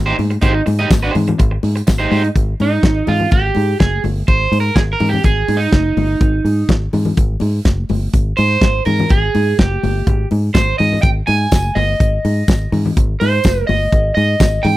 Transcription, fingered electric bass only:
Already playing: G#1
0.19 G#2
0.42 G#1
0.67 G#2
0.91 G#1
1.15 G#2
1.40 G#1
1.63 G#2
1.88 G#1
2.12 G#2
2.36 G#1
2.60 G#2
2.83 G#1
3.08 G#2
3.32 G#1
3.56 G#2
3.81 F#1
4.04 G1
4.28 G#1
4.52 G#2
4.76 G#1
5.00 G#2
5.25 G#1
5.48 G#2
5.73 F#1
5.97 G1
6.21 G#1
6.45 G#2
6.69 G#1
6.93 G#2
7.18 G#1
7.41 G#2
7.65 F#1
7.90 G1
8.14 G#1
8.39 G#2
8.62 G#1
8.86 G#2
9.11 G#1
9.35 G#2
9.59 F#1
9.84 G1
10.07 G#1
10.32 G#2
10.55 G#1
10.80 G#2
11.03 G#1
11.28 G#2
11.52 F#1
11.76 G1
12.00 G#1
12.25 G#2
12.48 G#1
12.72 G#2
12.97 G#1
13.22 G#2
13.45 F#1
13.69 G1
13.93 G#1
14.17 G#2
14.40 G#1
14.65 G#2

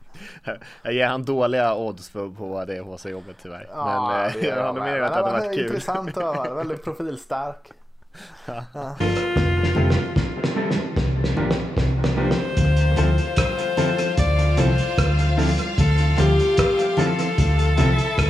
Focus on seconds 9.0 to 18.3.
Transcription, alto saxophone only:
Already playing: F4
12.18 C5
13.39 C5
14.19 D5
14.59 C5
15.80 A4
16.20 G4
17.00 A4

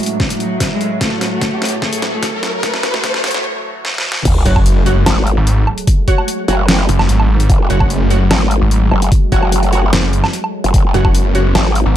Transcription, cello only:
0.40 F#3
0.71 G#3
1.01 A3
1.32 A3
1.82 A3
2.13 A3
2.63 A3
2.94 A3
3.03 A3
3.34 A3

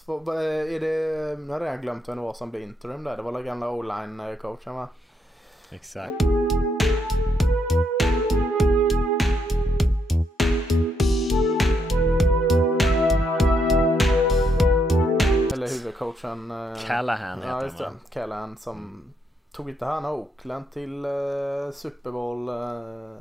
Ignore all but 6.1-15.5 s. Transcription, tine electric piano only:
6.20 B3 E4 G#4
8.00 B3 E4 G#4
8.30 B3 E4 G#4
8.60 B3 E4 G#4
10.40 B3 E4 G#4
10.70 B3 E4 G#4
11.00 B3 E4 G4
12.50 B3 E4 G4
13.40 B3 E4 G4
14.90 B3 E4 G4

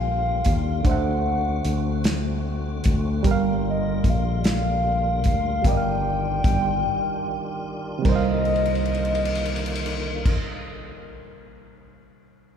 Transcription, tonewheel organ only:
Already playing: D3 G3 A#3 F4
0.85 A3 C4 F#4
3.24 G3 A#3 F4
5.65 D#3 D4 F4
8.05 D3 D#3 A#3 F4

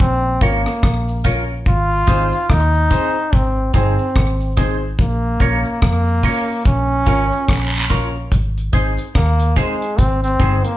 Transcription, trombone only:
0.01 C4
0.43 A#3
1.68 F4
2.51 D#4
3.35 C4
3.76 C4
5.01 A#3
5.83 A#3
6.67 C#4
9.16 A#3
9.57 G#3
9.99 C4
10.24 C4
10.65 A#3

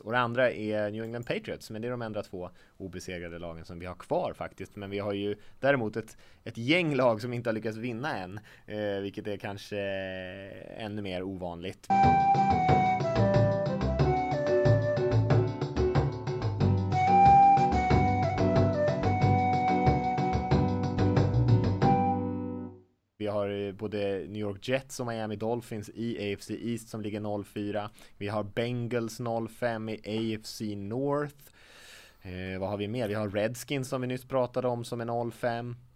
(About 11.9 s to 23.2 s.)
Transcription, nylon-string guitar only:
Already playing: A2 G3 C4 E4
12.04 E3
12.35 G3 C4 E4
12.69 A2 G3 C4 E4
13.16 G3 C4 E4
13.35 E3
13.66 G3 C4 E4
14.01 D3 A3 C4 F#4
14.47 A3 C4 F#4
14.65 A2
14.97 A3 C4 F#4
15.30 D3 A3 C4 F#4
15.77 A3 C4 F#4
15.96 A2
16.26 A3 C4 F#4
16.60 G2 F#3 B3 D4
17.07 F#3 B3 D4
17.25 D3
17.56 F#3 B3 D4
17.90 G2 F#3 B3 D4
18.37 F#3 B3 D4
18.55 D3
18.87 F#3 B3 D4
19.20 G2 F#3 B3 D4
19.67 F#3 B3 D4
19.86 D3
20.18 F#3 B3 D4
20.50 G2 F#3 B3 D4
20.97 F#3 B3 D4
21.16 D3
21.48 F#3 B3 D4
21.81 G2 F#3 B3 D4

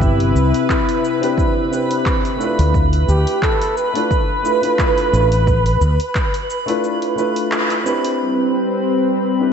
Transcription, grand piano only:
1.20 C4 D4 E4 G4 B4
1.70 C4 D4 E4 G4 B4
2.36 A3 D4 E4
2.42 F4 B4
3.93 A3 D4 E4 F4 B4
4.42 A3 D4 E4 F4 B4
4.61 A3 D4 E4 F4 B4
5.11 A3 D4 E4 F4 B4
6.66 A3 D4 E4 F4 B4
7.16 A3 D4 E4 F4 B4
7.84 C4 D4 E4 G4 B4
9.39 C4 D4 E4 G4 B4

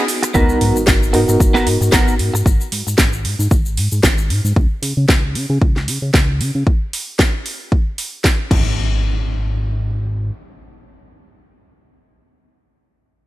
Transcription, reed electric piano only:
Already playing: B3 D#4 F#4 G#4
0.34 B3 D#4 F#4 A#4
1.13 B3 D#4 F#4 A#4

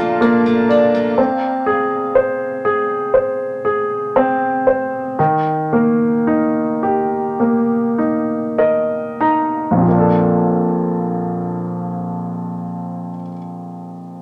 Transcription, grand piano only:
Already playing: F3 F4 D5
0.21 A#3
0.69 D5
1.18 C4
1.66 G#4
2.15 C5
2.65 G#4
3.14 C5
3.65 G#4
4.16 C4
4.67 C5
5.19 D#3
5.73 A#3
6.27 D#4
6.83 G4
7.40 A#3
7.98 D#4
8.58 A#4 D#5
9.21 D#4 A#5
9.71 A#1
9.77 F2
9.82 F3
9.88 A#3
9.94 D4
9.99 A4

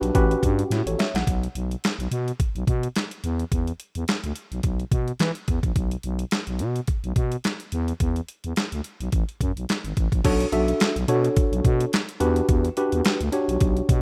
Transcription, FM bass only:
0.02 B1
0.15 A1
0.43 G2
0.71 A2
0.86 A1
1.14 A#1
1.27 B1
1.55 B1
1.99 B1
2.11 B2
2.55 B1
2.67 B2
3.24 E2
3.52 E2
3.96 E2
4.24 D2
4.52 B1
4.64 B1
4.91 B2
5.20 E3
5.48 E2
5.63 A#1
5.76 B1
6.04 B1
6.47 B1
6.60 B2
7.04 B1
7.16 B2
7.73 E2
8.00 E2
8.45 E2
8.72 D2
9.00 B1
9.13 A1
9.41 F#2
9.57 B1
9.84 G#1
9.97 A1
10.12 A#1
10.25 B1
10.52 B1
10.96 B1
11.08 B2
11.52 B1
11.65 B2
12.21 E2
12.49 E2
12.93 E2
13.21 D2
13.48 B1
13.61 B1
13.89 B2

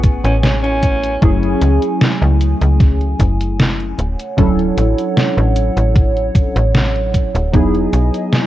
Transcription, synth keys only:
Already playing: A3 B3 C#4 E4 G#4
1.21 F#3 A3 C#4 E4 G#4
4.36 F#3 C#4 D4 E4 A4
7.52 F#3 B3 D#4 E4 G#4

